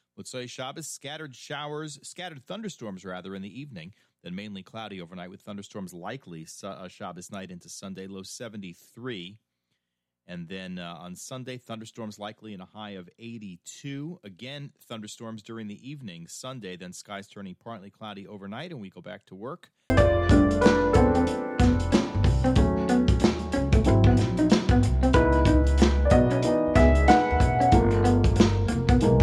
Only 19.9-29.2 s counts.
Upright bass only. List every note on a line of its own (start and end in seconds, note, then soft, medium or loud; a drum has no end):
19.99 20.96 F1 loud
20.96 21.24 E1 medium
21.61 21.89 F1 medium
22.14 22.24 G1 medium
22.26 22.54 C2 medium
22.57 23.50 D#2 medium
23.56 23.83 C#2 medium
23.88 24.16 G#1 loud
24.21 24.48 A#1 medium
24.70 24.81 G#1 medium
24.85 25.13 C2 medium
25.15 26.08 C#2 medium
26.13 26.41 B1 medium
26.66 muted upright bass stroke soft
26.77 27.05 C#2 medium
27.31 27.40 D#2 medium
27.42 27.70 E1 medium
27.74 28.66 G1 medium
28.72 29.05 F1 medium
29.04 29.22 C2 loud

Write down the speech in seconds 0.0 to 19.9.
Let's say Shabbos, scattered showers, scattered thunderstorms rather in the evening, then mainly cloudy overnight with thunderstorms likely uh, Shabbos night into Sunday, low 73. And then uh, on Sunday, thunderstorms likely in a high of 82. Again, thunderstorms during the evening. Sunday, then skies turning partly cloudy overnight, and we go back to work